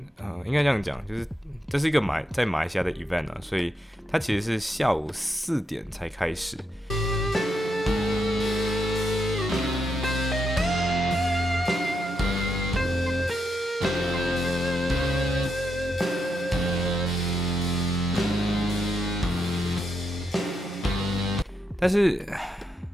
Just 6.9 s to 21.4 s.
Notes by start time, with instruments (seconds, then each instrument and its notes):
Already playing: picked electric bass G#1, distorted electric guitar A2, lead electric guitar G4
7.32 lead electric guitar A4, snare, open hi-hat
7.86 picked electric bass G#1, distorted electric guitar G#2 G#3, kick, open hi-hat
8.40 open hi-hat
8.96 open hi-hat
9.50 picked electric bass C2, distorted electric guitar C3 C4, snare, open hi-hat
10.03 lead electric guitar C5, open hi-hat
10.32 lead electric guitar D#5
10.57 picked electric bass F1, distorted electric guitar F2 F3, lead electric guitar F5, kick, crash
11.11 picked electric bass F1, distorted electric guitar F2, open hi-hat
11.65 snare, open hi-hat
12.19 picked electric bass G1, distorted electric guitar G2 G3, kick, open hi-hat
12.73 picked electric bass F1, distorted electric guitar F2, lead electric guitar C5, kick, open hi-hat
13.28 lead electric guitar A#4, open hi-hat
13.82 picked electric bass F1, distorted electric guitar F2 F3, lead electric guitar C5, snare, open hi-hat
14.36 open hi-hat
14.90 picked electric bass C#2, distorted electric guitar C#3 C#4, kick, open hi-hat
15.43 picked electric bass F1, distorted electric guitar F2, open hi-hat
15.98 snare, open hi-hat
16.51 picked electric bass F1, distorted electric guitar F2 F3, kick, open hi-hat
17.06 open hi-hat
17.61 open hi-hat
18.15 picked electric bass G#1, distorted electric guitar G#2 G#3, snare, open hi-hat
18.70 open hi-hat
19.23 picked electric bass F1, distorted electric guitar F2 F3, kick, open hi-hat
19.76 picked electric bass F1, distorted electric guitar F2, open hi-hat
20.31 snare, open hi-hat
20.84 picked electric bass G1, distorted electric guitar G2 G3, kick, open hi-hat
21.39 picked electric bass F1, distorted electric guitar F2, kick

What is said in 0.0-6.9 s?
呃，应该这样讲，就是 这是一个马在马来西亚的 event 啊，所以 它其实是下午四点才开始，